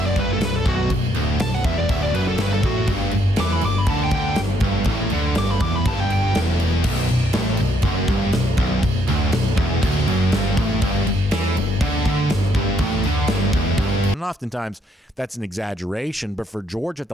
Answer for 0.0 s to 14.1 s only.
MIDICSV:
0, 0, Header, 1, 5, 480
1, 0, Start_track
1, 0, Key_signature, 2, "minor"
1, 0, Tempo, 495868
1, 871, Time_signature, 4, 2, 24, 8
1, 13687, End_track
2, 0, Start_track
2, 0, Title_t, "Lead electric guitar"
2, 0, Program_c, 0, 29
2, 57, Note_on_c, 0, 74, 83
2, 162, Note_off_c, 0, 74, 0
2, 187, Note_on_c, 0, 71, 81
2, 287, Note_off_c, 0, 71, 0
2, 324, Note_on_c, 0, 69, 81
2, 431, Note_off_c, 0, 69, 0
2, 431, Note_on_c, 0, 71, 93
2, 539, Note_off_c, 0, 71, 0
2, 539, Note_on_c, 0, 69, 84
2, 642, Note_off_c, 0, 69, 0
2, 660, Note_on_c, 0, 66, 87
2, 879, Note_off_c, 0, 66, 0
2, 1367, Note_on_c, 0, 81, 103
2, 1493, Note_off_c, 0, 81, 0
2, 1493, Note_on_c, 0, 78, 86
2, 1600, Note_off_c, 0, 78, 0
2, 1600, Note_on_c, 0, 76, 92
2, 1712, Note_off_c, 0, 76, 0
2, 1722, Note_on_c, 0, 74, 89
2, 1833, Note_off_c, 0, 74, 0
2, 1847, Note_on_c, 0, 76, 82
2, 1955, Note_off_c, 0, 76, 0
2, 1963, Note_on_c, 0, 74, 79
2, 2074, Note_off_c, 0, 74, 0
2, 2075, Note_on_c, 0, 71, 92
2, 2190, Note_off_c, 0, 71, 0
2, 2206, Note_on_c, 0, 69, 106
2, 2337, Note_off_c, 0, 69, 0
2, 2337, Note_on_c, 0, 71, 86
2, 2440, Note_off_c, 0, 71, 0
2, 2456, Note_on_c, 0, 69, 89
2, 2571, Note_off_c, 0, 69, 0
2, 2571, Note_on_c, 0, 66, 100
2, 2794, Note_off_c, 0, 66, 0
2, 3293, Note_on_c, 0, 86, 102
2, 3413, Note_off_c, 0, 86, 0
2, 3413, Note_on_c, 0, 83, 89
2, 3518, Note_off_c, 0, 83, 0
2, 3538, Note_on_c, 0, 86, 106
2, 3662, Note_off_c, 0, 86, 0
2, 3662, Note_on_c, 0, 83, 104
2, 3770, Note_off_c, 0, 83, 0
2, 3770, Note_on_c, 0, 81, 82
2, 3877, Note_off_c, 0, 81, 0
2, 3908, Note_on_c, 0, 79, 77
2, 4006, Note_off_c, 0, 79, 0
2, 4022, Note_on_c, 0, 79, 104
2, 4239, Note_off_c, 0, 79, 0
2, 5211, Note_on_c, 0, 86, 98
2, 5317, Note_off_c, 0, 86, 0
2, 5335, Note_on_c, 0, 83, 92
2, 5436, Note_off_c, 0, 83, 0
2, 5436, Note_on_c, 0, 86, 88
2, 5570, Note_off_c, 0, 86, 0
2, 5570, Note_on_c, 0, 83, 98
2, 5685, Note_off_c, 0, 83, 0
2, 5685, Note_on_c, 0, 81, 87
2, 5808, Note_off_c, 0, 81, 0
2, 5808, Note_on_c, 0, 79, 83
2, 5915, Note_off_c, 0, 79, 0
2, 5934, Note_on_c, 0, 79, 104
2, 6154, Note_off_c, 0, 79, 0
2, 13687, End_track
3, 0, Start_track
3, 0, Title_t, "Distorted electric guitar"
3, 0, Program_c, 1, 30
3, 0, Note_on_c, 1, 42, 108
3, 148, Note_off_c, 1, 42, 0
3, 152, Note_on_c, 1, 43, 98
3, 385, Note_off_c, 1, 43, 0
3, 393, Note_on_c, 1, 35, 74
3, 584, Note_off_c, 1, 35, 0
3, 638, Note_on_c, 1, 35, 98
3, 867, Note_off_c, 1, 35, 0
3, 882, Note_on_c, 1, 35, 67
3, 1069, Note_off_c, 1, 35, 0
3, 1125, Note_on_c, 1, 38, 101
3, 1351, Note_off_c, 1, 38, 0
3, 1367, Note_on_c, 1, 35, 74
3, 1551, Note_off_c, 1, 35, 0
3, 1612, Note_on_c, 1, 40, 94
3, 1834, Note_off_c, 1, 40, 0
3, 1846, Note_on_c, 1, 38, 102
3, 2071, Note_off_c, 1, 38, 0
3, 2085, Note_on_c, 1, 42, 101
3, 2307, Note_off_c, 1, 42, 0
3, 2311, Note_on_c, 1, 43, 99
3, 2542, Note_off_c, 1, 43, 0
3, 2546, Note_on_c, 1, 45, 99
3, 2781, Note_off_c, 1, 45, 0
3, 2800, Note_on_c, 1, 43, 112
3, 3028, Note_off_c, 1, 43, 0
3, 3044, Note_on_c, 1, 43, 69
3, 3229, Note_off_c, 1, 43, 0
3, 3286, Note_on_c, 1, 52, 109
3, 3511, Note_off_c, 1, 52, 0
3, 3514, Note_on_c, 1, 43, 69
3, 3704, Note_off_c, 1, 43, 0
3, 3754, Note_on_c, 1, 50, 107
3, 3977, Note_off_c, 1, 50, 0
3, 3989, Note_on_c, 1, 50, 105
3, 4222, Note_off_c, 1, 50, 0
3, 4247, Note_on_c, 1, 43, 71
3, 4430, Note_off_c, 1, 43, 0
3, 4491, Note_on_c, 1, 43, 98
3, 4713, Note_off_c, 1, 43, 0
3, 4740, Note_on_c, 1, 45, 100
3, 4957, Note_off_c, 1, 45, 0
3, 4977, Note_on_c, 1, 50, 97
3, 5196, Note_off_c, 1, 50, 0
3, 5209, Note_on_c, 1, 43, 103
3, 5432, Note_off_c, 1, 43, 0
3, 5440, Note_on_c, 1, 40, 102
3, 5667, Note_off_c, 1, 40, 0
3, 5676, Note_on_c, 1, 43, 109
3, 6145, Note_off_c, 1, 43, 0
3, 6151, Note_on_c, 1, 40, 95
3, 6622, Note_off_c, 1, 40, 0
3, 6626, Note_on_c, 1, 35, 101
3, 6851, Note_off_c, 1, 35, 0
3, 6863, Note_on_c, 1, 35, 72
3, 7057, Note_off_c, 1, 35, 0
3, 7109, Note_on_c, 1, 45, 105
3, 7341, Note_off_c, 1, 45, 0
3, 7356, Note_on_c, 1, 35, 71
3, 7544, Note_off_c, 1, 35, 0
3, 7594, Note_on_c, 1, 42, 104
3, 7824, Note_off_c, 1, 42, 0
3, 7832, Note_on_c, 1, 43, 98
3, 8063, Note_off_c, 1, 43, 0
3, 8071, Note_on_c, 1, 35, 77
3, 8262, Note_off_c, 1, 35, 0
3, 8316, Note_on_c, 1, 35, 104
3, 8539, Note_off_c, 1, 35, 0
3, 8551, Note_on_c, 1, 35, 73
3, 8741, Note_off_c, 1, 35, 0
3, 8796, Note_on_c, 1, 38, 92
3, 9025, Note_off_c, 1, 38, 0
3, 9036, Note_on_c, 1, 35, 77
3, 9224, Note_off_c, 1, 35, 0
3, 9271, Note_on_c, 1, 40, 101
3, 9495, Note_off_c, 1, 40, 0
3, 9499, Note_on_c, 1, 38, 114
3, 9736, Note_off_c, 1, 38, 0
3, 9750, Note_on_c, 1, 42, 102
3, 9982, Note_off_c, 1, 42, 0
3, 10003, Note_on_c, 1, 43, 99
3, 10228, Note_off_c, 1, 43, 0
3, 10245, Note_on_c, 1, 45, 102
3, 10469, Note_off_c, 1, 45, 0
3, 10483, Note_on_c, 1, 43, 105
3, 10708, Note_off_c, 1, 43, 0
3, 10724, Note_on_c, 1, 43, 70
3, 10908, Note_off_c, 1, 43, 0
3, 10961, Note_on_c, 1, 52, 106
3, 11187, Note_off_c, 1, 52, 0
3, 11197, Note_on_c, 1, 43, 69
3, 11384, Note_off_c, 1, 43, 0
3, 11435, Note_on_c, 1, 50, 111
3, 11650, Note_off_c, 1, 50, 0
3, 11662, Note_on_c, 1, 50, 106
3, 11898, Note_off_c, 1, 50, 0
3, 11906, Note_on_c, 1, 43, 75
3, 12099, Note_off_c, 1, 43, 0
3, 12144, Note_on_c, 1, 43, 100
3, 12373, Note_off_c, 1, 43, 0
3, 12377, Note_on_c, 1, 45, 107
3, 12615, Note_off_c, 1, 45, 0
3, 12625, Note_on_c, 1, 50, 98
3, 12851, Note_on_c, 1, 43, 97
3, 12859, Note_off_c, 1, 50, 0
3, 13093, Note_off_c, 1, 43, 0
3, 13100, Note_on_c, 1, 40, 94
3, 13332, Note_off_c, 1, 40, 0
3, 13336, Note_on_c, 1, 43, 103
3, 13687, Note_off_c, 1, 43, 0
3, 13687, End_track
4, 0, Start_track
4, 0, Title_t, "Picked electric bass"
4, 0, Program_c, 2, 34
4, 0, Note_on_c, 2, 30, 96
4, 137, Note_off_c, 2, 30, 0
4, 159, Note_on_c, 2, 31, 93
4, 379, Note_off_c, 2, 31, 0
4, 396, Note_on_c, 2, 23, 75
4, 617, Note_off_c, 2, 23, 0
4, 637, Note_on_c, 2, 23, 91
4, 857, Note_off_c, 2, 23, 0
4, 879, Note_on_c, 2, 23, 82
4, 1098, Note_off_c, 2, 23, 0
4, 1108, Note_on_c, 2, 26, 93
4, 1332, Note_off_c, 2, 26, 0
4, 1358, Note_on_c, 2, 23, 86
4, 1578, Note_off_c, 2, 23, 0
4, 1596, Note_on_c, 2, 28, 100
4, 1817, Note_off_c, 2, 28, 0
4, 1835, Note_on_c, 2, 26, 99
4, 2056, Note_off_c, 2, 26, 0
4, 2074, Note_on_c, 2, 30, 93
4, 2295, Note_off_c, 2, 30, 0
4, 2307, Note_on_c, 2, 31, 94
4, 2532, Note_off_c, 2, 31, 0
4, 2552, Note_on_c, 2, 33, 92
4, 2774, Note_off_c, 2, 33, 0
4, 2788, Note_on_c, 2, 31, 90
4, 3012, Note_off_c, 2, 31, 0
4, 3041, Note_on_c, 2, 31, 88
4, 3259, Note_off_c, 2, 31, 0
4, 3269, Note_on_c, 2, 40, 96
4, 3492, Note_off_c, 2, 40, 0
4, 3509, Note_on_c, 2, 31, 82
4, 3732, Note_off_c, 2, 31, 0
4, 3747, Note_on_c, 2, 38, 97
4, 3972, Note_off_c, 2, 38, 0
4, 3990, Note_on_c, 2, 38, 104
4, 4213, Note_off_c, 2, 38, 0
4, 4226, Note_on_c, 2, 31, 85
4, 4451, Note_off_c, 2, 31, 0
4, 4462, Note_on_c, 2, 31, 97
4, 4689, Note_off_c, 2, 31, 0
4, 4704, Note_on_c, 2, 33, 92
4, 4930, Note_off_c, 2, 33, 0
4, 4946, Note_on_c, 2, 38, 88
4, 5171, Note_off_c, 2, 38, 0
4, 5183, Note_on_c, 2, 31, 97
4, 5409, Note_off_c, 2, 31, 0
4, 5429, Note_on_c, 2, 28, 101
4, 5652, Note_off_c, 2, 28, 0
4, 5670, Note_on_c, 2, 31, 100
4, 6116, Note_off_c, 2, 31, 0
4, 6158, Note_on_c, 2, 28, 92
4, 6600, Note_off_c, 2, 28, 0
4, 6632, Note_on_c, 2, 23, 90
4, 6853, Note_off_c, 2, 23, 0
4, 6882, Note_on_c, 2, 23, 80
4, 7099, Note_off_c, 2, 23, 0
4, 7122, Note_on_c, 2, 33, 94
4, 7339, Note_off_c, 2, 33, 0
4, 7355, Note_on_c, 2, 23, 90
4, 7573, Note_off_c, 2, 23, 0
4, 7579, Note_on_c, 2, 30, 95
4, 7806, Note_off_c, 2, 30, 0
4, 7830, Note_on_c, 2, 31, 104
4, 8052, Note_off_c, 2, 31, 0
4, 8073, Note_on_c, 2, 23, 87
4, 8294, Note_off_c, 2, 23, 0
4, 8306, Note_on_c, 2, 23, 102
4, 8530, Note_off_c, 2, 23, 0
4, 8549, Note_on_c, 2, 23, 82
4, 8772, Note_off_c, 2, 23, 0
4, 8795, Note_on_c, 2, 26, 102
4, 9015, Note_off_c, 2, 26, 0
4, 9039, Note_on_c, 2, 23, 78
4, 9257, Note_off_c, 2, 23, 0
4, 9274, Note_on_c, 2, 28, 97
4, 9494, Note_off_c, 2, 28, 0
4, 9514, Note_on_c, 2, 26, 98
4, 9734, Note_off_c, 2, 26, 0
4, 9752, Note_on_c, 2, 30, 106
4, 9973, Note_off_c, 2, 30, 0
4, 9994, Note_on_c, 2, 31, 104
4, 10214, Note_off_c, 2, 31, 0
4, 10238, Note_on_c, 2, 33, 99
4, 10457, Note_off_c, 2, 33, 0
4, 10478, Note_on_c, 2, 31, 104
4, 10696, Note_off_c, 2, 31, 0
4, 10708, Note_on_c, 2, 31, 88
4, 10931, Note_off_c, 2, 31, 0
4, 10962, Note_on_c, 2, 40, 97
4, 11179, Note_off_c, 2, 40, 0
4, 11210, Note_on_c, 2, 31, 87
4, 11423, Note_off_c, 2, 31, 0
4, 11433, Note_on_c, 2, 38, 103
4, 11654, Note_off_c, 2, 38, 0
4, 11675, Note_on_c, 2, 38, 98
4, 11895, Note_off_c, 2, 38, 0
4, 11913, Note_on_c, 2, 31, 85
4, 12134, Note_off_c, 2, 31, 0
4, 12145, Note_on_c, 2, 31, 103
4, 12370, Note_off_c, 2, 31, 0
4, 12389, Note_on_c, 2, 33, 100
4, 12612, Note_off_c, 2, 33, 0
4, 12636, Note_on_c, 2, 38, 100
4, 12856, Note_off_c, 2, 38, 0
4, 12872, Note_on_c, 2, 31, 95
4, 13094, Note_off_c, 2, 31, 0
4, 13106, Note_on_c, 2, 28, 98
4, 13330, Note_off_c, 2, 28, 0
4, 13341, Note_on_c, 2, 31, 89
4, 13687, Note_off_c, 2, 31, 0
4, 13687, End_track
5, 0, Start_track
5, 0, Title_t, "Drums"
5, 156, Note_on_c, 9, 36, 101
5, 164, Note_on_c, 9, 49, 56
5, 253, Note_off_c, 9, 36, 0
5, 261, Note_off_c, 9, 49, 0
5, 395, Note_on_c, 9, 49, 74
5, 403, Note_on_c, 9, 38, 114
5, 492, Note_off_c, 9, 49, 0
5, 500, Note_off_c, 9, 38, 0
5, 636, Note_on_c, 9, 36, 105
5, 642, Note_on_c, 9, 49, 55
5, 733, Note_off_c, 9, 36, 0
5, 739, Note_off_c, 9, 49, 0
5, 873, Note_on_c, 9, 36, 89
5, 873, Note_on_c, 9, 49, 80
5, 970, Note_off_c, 9, 36, 0
5, 970, Note_off_c, 9, 49, 0
5, 1108, Note_on_c, 9, 49, 57
5, 1204, Note_off_c, 9, 49, 0
5, 1351, Note_on_c, 9, 49, 85
5, 1359, Note_on_c, 9, 38, 118
5, 1448, Note_off_c, 9, 49, 0
5, 1456, Note_off_c, 9, 38, 0
5, 1479, Note_on_c, 9, 38, 32
5, 1576, Note_off_c, 9, 38, 0
5, 1592, Note_on_c, 9, 36, 114
5, 1595, Note_on_c, 9, 49, 68
5, 1689, Note_off_c, 9, 36, 0
5, 1691, Note_off_c, 9, 49, 0
5, 1830, Note_on_c, 9, 49, 87
5, 1832, Note_on_c, 9, 36, 111
5, 1927, Note_off_c, 9, 49, 0
5, 1929, Note_off_c, 9, 36, 0
5, 2077, Note_on_c, 9, 49, 65
5, 2174, Note_off_c, 9, 49, 0
5, 2302, Note_on_c, 9, 49, 83
5, 2310, Note_on_c, 9, 38, 107
5, 2399, Note_off_c, 9, 49, 0
5, 2407, Note_off_c, 9, 38, 0
5, 2550, Note_on_c, 9, 36, 103
5, 2554, Note_on_c, 9, 49, 63
5, 2646, Note_off_c, 9, 36, 0
5, 2651, Note_off_c, 9, 49, 0
5, 2782, Note_on_c, 9, 49, 82
5, 2785, Note_on_c, 9, 36, 102
5, 2879, Note_off_c, 9, 49, 0
5, 2882, Note_off_c, 9, 36, 0
5, 3014, Note_on_c, 9, 49, 62
5, 3111, Note_off_c, 9, 49, 0
5, 3254, Note_on_c, 9, 49, 88
5, 3262, Note_on_c, 9, 38, 122
5, 3351, Note_off_c, 9, 49, 0
5, 3358, Note_off_c, 9, 38, 0
5, 3497, Note_on_c, 9, 49, 70
5, 3594, Note_off_c, 9, 49, 0
5, 3740, Note_on_c, 9, 49, 83
5, 3744, Note_on_c, 9, 36, 112
5, 3837, Note_off_c, 9, 49, 0
5, 3841, Note_off_c, 9, 36, 0
5, 3977, Note_on_c, 9, 49, 60
5, 3983, Note_on_c, 9, 36, 99
5, 4074, Note_off_c, 9, 49, 0
5, 4080, Note_off_c, 9, 36, 0
5, 4216, Note_on_c, 9, 49, 71
5, 4224, Note_on_c, 9, 38, 110
5, 4313, Note_off_c, 9, 49, 0
5, 4320, Note_off_c, 9, 38, 0
5, 4455, Note_on_c, 9, 49, 61
5, 4463, Note_on_c, 9, 36, 102
5, 4552, Note_off_c, 9, 49, 0
5, 4560, Note_off_c, 9, 36, 0
5, 4689, Note_on_c, 9, 49, 80
5, 4702, Note_on_c, 9, 36, 108
5, 4785, Note_off_c, 9, 49, 0
5, 4798, Note_off_c, 9, 36, 0
5, 4935, Note_on_c, 9, 49, 56
5, 5032, Note_off_c, 9, 49, 0
5, 5179, Note_on_c, 9, 49, 89
5, 5187, Note_on_c, 9, 38, 117
5, 5276, Note_off_c, 9, 49, 0
5, 5284, Note_off_c, 9, 38, 0
5, 5423, Note_on_c, 9, 49, 65
5, 5427, Note_on_c, 9, 36, 107
5, 5519, Note_off_c, 9, 49, 0
5, 5524, Note_off_c, 9, 36, 0
5, 5669, Note_on_c, 9, 36, 118
5, 5672, Note_on_c, 9, 49, 79
5, 5766, Note_off_c, 9, 36, 0
5, 5769, Note_off_c, 9, 49, 0
5, 5908, Note_on_c, 9, 49, 62
5, 6004, Note_off_c, 9, 49, 0
5, 6145, Note_on_c, 9, 49, 83
5, 6153, Note_on_c, 9, 38, 111
5, 6242, Note_off_c, 9, 49, 0
5, 6250, Note_off_c, 9, 38, 0
5, 6385, Note_on_c, 9, 49, 62
5, 6482, Note_off_c, 9, 49, 0
5, 6620, Note_on_c, 9, 49, 84
5, 6620, Note_on_c, 9, 57, 120
5, 6625, Note_on_c, 9, 36, 102
5, 6717, Note_off_c, 9, 49, 0
5, 6717, Note_off_c, 9, 57, 0
5, 6721, Note_off_c, 9, 36, 0
5, 6859, Note_on_c, 9, 49, 65
5, 6956, Note_off_c, 9, 49, 0
5, 7095, Note_on_c, 9, 49, 92
5, 7103, Note_on_c, 9, 38, 124
5, 7192, Note_off_c, 9, 49, 0
5, 7199, Note_off_c, 9, 38, 0
5, 7329, Note_on_c, 9, 49, 71
5, 7425, Note_off_c, 9, 49, 0
5, 7569, Note_on_c, 9, 49, 81
5, 7580, Note_on_c, 9, 36, 111
5, 7666, Note_off_c, 9, 49, 0
5, 7677, Note_off_c, 9, 36, 0
5, 7820, Note_on_c, 9, 49, 62
5, 7823, Note_on_c, 9, 36, 116
5, 7917, Note_off_c, 9, 49, 0
5, 7920, Note_off_c, 9, 36, 0
5, 8059, Note_on_c, 9, 49, 79
5, 8067, Note_on_c, 9, 38, 111
5, 8156, Note_off_c, 9, 49, 0
5, 8164, Note_off_c, 9, 38, 0
5, 8296, Note_on_c, 9, 49, 58
5, 8305, Note_on_c, 9, 36, 100
5, 8393, Note_off_c, 9, 49, 0
5, 8401, Note_off_c, 9, 36, 0
5, 8547, Note_on_c, 9, 49, 84
5, 8548, Note_on_c, 9, 36, 90
5, 8644, Note_off_c, 9, 49, 0
5, 8645, Note_off_c, 9, 36, 0
5, 8783, Note_on_c, 9, 49, 60
5, 8880, Note_off_c, 9, 49, 0
5, 9025, Note_on_c, 9, 49, 86
5, 9032, Note_on_c, 9, 38, 118
5, 9121, Note_off_c, 9, 49, 0
5, 9129, Note_off_c, 9, 38, 0
5, 9264, Note_on_c, 9, 49, 61
5, 9269, Note_on_c, 9, 36, 116
5, 9361, Note_off_c, 9, 49, 0
5, 9366, Note_off_c, 9, 36, 0
5, 9514, Note_on_c, 9, 36, 113
5, 9519, Note_on_c, 9, 49, 92
5, 9611, Note_off_c, 9, 36, 0
5, 9616, Note_off_c, 9, 49, 0
5, 9754, Note_on_c, 9, 49, 65
5, 9851, Note_off_c, 9, 49, 0
5, 9990, Note_on_c, 9, 49, 81
5, 9998, Note_on_c, 9, 38, 108
5, 10087, Note_off_c, 9, 49, 0
5, 10094, Note_off_c, 9, 38, 0
5, 10235, Note_on_c, 9, 36, 115
5, 10240, Note_on_c, 9, 49, 70
5, 10332, Note_off_c, 9, 36, 0
5, 10336, Note_off_c, 9, 49, 0
5, 10470, Note_on_c, 9, 49, 92
5, 10475, Note_on_c, 9, 36, 108
5, 10567, Note_off_c, 9, 49, 0
5, 10572, Note_off_c, 9, 36, 0
5, 10714, Note_on_c, 9, 49, 61
5, 10811, Note_off_c, 9, 49, 0
5, 10949, Note_on_c, 9, 49, 97
5, 10957, Note_on_c, 9, 38, 121
5, 11046, Note_off_c, 9, 49, 0
5, 11054, Note_off_c, 9, 38, 0
5, 11198, Note_on_c, 9, 49, 70
5, 11295, Note_off_c, 9, 49, 0
5, 11431, Note_on_c, 9, 36, 114
5, 11432, Note_on_c, 9, 49, 93
5, 11528, Note_off_c, 9, 36, 0
5, 11528, Note_off_c, 9, 49, 0
5, 11670, Note_on_c, 9, 36, 103
5, 11676, Note_on_c, 9, 49, 61
5, 11767, Note_off_c, 9, 36, 0
5, 11773, Note_off_c, 9, 49, 0
5, 11905, Note_on_c, 9, 49, 73
5, 11912, Note_on_c, 9, 38, 110
5, 12002, Note_off_c, 9, 49, 0
5, 12009, Note_off_c, 9, 38, 0
5, 12146, Note_on_c, 9, 36, 107
5, 12149, Note_on_c, 9, 49, 59
5, 12243, Note_off_c, 9, 36, 0
5, 12245, Note_off_c, 9, 49, 0
5, 12375, Note_on_c, 9, 49, 80
5, 12382, Note_on_c, 9, 36, 104
5, 12472, Note_off_c, 9, 49, 0
5, 12479, Note_off_c, 9, 36, 0
5, 12618, Note_on_c, 9, 49, 56
5, 12714, Note_off_c, 9, 49, 0
5, 12850, Note_on_c, 9, 49, 80
5, 12858, Note_on_c, 9, 38, 124
5, 12947, Note_off_c, 9, 49, 0
5, 12955, Note_off_c, 9, 38, 0
5, 13097, Note_on_c, 9, 49, 62
5, 13100, Note_on_c, 9, 36, 113
5, 13193, Note_off_c, 9, 49, 0
5, 13197, Note_off_c, 9, 36, 0
5, 13336, Note_on_c, 9, 49, 84
5, 13340, Note_on_c, 9, 36, 119
5, 13433, Note_off_c, 9, 49, 0
5, 13437, Note_off_c, 9, 36, 0
5, 13586, Note_on_c, 9, 49, 59
5, 13682, Note_off_c, 9, 49, 0
5, 13687, End_track
0, 0, End_of_file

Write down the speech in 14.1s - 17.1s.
And oftentimes that's an exaggeration. But for Georgia at the